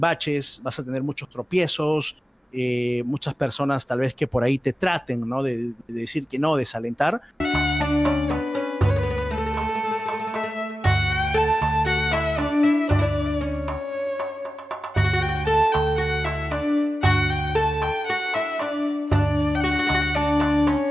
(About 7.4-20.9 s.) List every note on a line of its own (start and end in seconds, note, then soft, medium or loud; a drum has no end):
7.40 7.76 F#4 medium
7.40 darbuka ka soft
7.45 7.82 F#5 medium
7.53 8.37 D2 medium
7.53 darbuka tek medium
7.80 8.06 D4 medium
7.80 8.32 D5 medium
8.05 8.29 C#4 medium
8.05 darbuka tek medium
8.30 8.54 B3 medium
8.30 8.82 B4 medium
8.30 darbuka tek medium
8.44 darbuka ka soft
8.55 8.81 C#4 medium
8.81 9.65 D2 medium
8.81 8.87 B3 medium
8.81 8.91 B4 medium
8.81 darbuka dum medium
8.89 8.95 B3 medium
8.89 9.00 C#5 medium
8.94 9.02 B3 medium
8.94 darbuka ka soft
8.98 9.34 B4 medium
9.03 9.09 B3 medium
9.07 9.16 B3 medium
9.07 darbuka ka soft
9.17 9.26 B3 medium
9.31 9.36 A3 medium
9.35 9.45 A3 soft
9.35 10.37 A4 medium
9.45 9.52 A3 medium
9.45 darbuka ka soft
9.54 9.60 A3 soft
9.54 darbuka tek medium
9.61 9.68 A3 soft
9.69 9.74 A3 soft
9.75 9.82 A3 soft
9.83 9.90 A3 soft
9.91 9.98 A3 soft
9.99 10.04 A3 soft
10.06 10.12 A3 soft
10.06 darbuka tek medium
10.13 10.18 A3 soft
10.20 10.26 A3 soft
10.27 10.34 A3 medium
10.34 10.42 A3 medium
10.34 10.61 E5 medium
10.34 darbuka tek medium
10.44 10.50 A3 medium
10.44 darbuka ka soft
10.84 11.48 D2 medium
10.84 11.34 F#4 loud
10.84 11.13 F#5 medium
10.84 darbuka dum medium
10.98 darbuka ka soft
11.11 11.39 G5 medium
11.11 darbuka ka soft
11.34 11.86 A4 medium
11.34 11.87 A5 medium
11.49 darbuka ka soft
11.61 12.46 D2 medium
11.61 darbuka tek medium
11.86 12.11 F#4 medium
11.86 12.14 F#5 medium
12.11 12.37 E4 medium
12.11 12.39 E5 medium
12.11 darbuka tek medium
12.37 12.63 D4 medium
12.37 12.65 D5 medium
12.37 darbuka tek medium
12.52 darbuka ka soft
12.63 12.91 E4 medium
12.63 12.89 E5 medium
12.89 13.75 D2 medium
12.89 12.97 D4 medium
12.89 13.03 D5 medium
12.89 darbuka dum medium
12.99 13.40 D4 medium
12.99 13.05 E4 medium
13.03 13.43 D5 medium
13.03 darbuka ka soft
13.16 darbuka ka soft
13.41 14.66 C#4 medium
13.41 14.71 C#5 medium
13.41 darbuka ka soft
13.68 darbuka tek medium
13.81 darbuka ka soft
13.94 darbuka ka soft
14.06 darbuka ka soft
14.20 darbuka tek medium
14.45 darbuka tek soft
14.59 darbuka ka medium
14.71 darbuka tek medium
14.84 darbuka ka medium
14.96 15.60 D2 medium
14.96 15.03 F#4 medium
14.96 15.24 F#5 medium
14.96 darbuka dum medium
15.04 15.11 F#4 medium
15.10 15.20 F#4 medium
15.10 darbuka ka soft
15.21 15.27 F#4 medium
15.21 15.47 G5 medium
15.21 darbuka ka soft
15.29 15.34 F#4 medium
15.35 15.42 F#4 medium
15.47 15.98 A4 loud
15.47 15.74 A5 medium
15.61 darbuka ka soft
15.72 16.59 D2 medium
15.72 15.97 G5 medium
15.72 darbuka tek medium
15.98 16.26 F#4 medium
15.98 16.26 F#5 medium
16.25 16.51 E4 medium
16.25 16.53 E5 medium
16.25 darbuka tek medium
16.51 16.76 D4 medium
16.51 16.77 D5 medium
16.51 darbuka tek medium
16.65 darbuka ka soft
17.03 17.88 D2 medium
17.03 17.55 F#4 loud
17.03 17.31 F#5 medium
17.03 darbuka dum medium
17.17 darbuka ka soft
17.30 17.57 G5 medium
17.30 darbuka ka soft
17.55 18.03 A4 medium
17.55 17.84 A5 medium
17.69 darbuka ka soft
17.82 18.07 G5 medium
17.82 darbuka tek medium
18.07 18.35 F#4 medium
18.07 18.36 F#5 medium
18.34 18.61 E4 medium
18.34 18.62 E5 medium
18.34 darbuka tek medium
18.59 18.84 D4 medium
18.59 18.86 D5 medium
18.59 darbuka tek medium
18.73 darbuka ka soft
19.10 19.75 D2 medium
19.10 19.63 D4 medium
19.10 19.56 D5 medium
19.10 darbuka dum medium
19.25 darbuka ka soft
19.37 darbuka ka soft
19.55 19.62 G5 medium
19.60 19.70 F#4 medium
19.60 20.17 F#5 loud
19.71 19.78 F#4 medium
19.79 19.85 F#4 medium
19.87 20.74 D2 medium
19.87 19.93 F#4 medium
19.87 darbuka tek medium
19.94 20.00 F#4 medium
20.01 20.09 F#4 medium
20.15 20.39 D4 medium
20.15 20.68 D5 medium
20.40 20.66 D4 medium
20.40 darbuka tek medium
20.67 20.91 C#4 medium
20.67 20.91 C#5 medium
20.67 darbuka tek medium
20.80 darbuka ka soft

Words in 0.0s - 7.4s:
baches, vas a tener muchos tropiezos, eh, muchas personas tal vez que por ahí te traten, ¿no? De, decir que no, desalentar,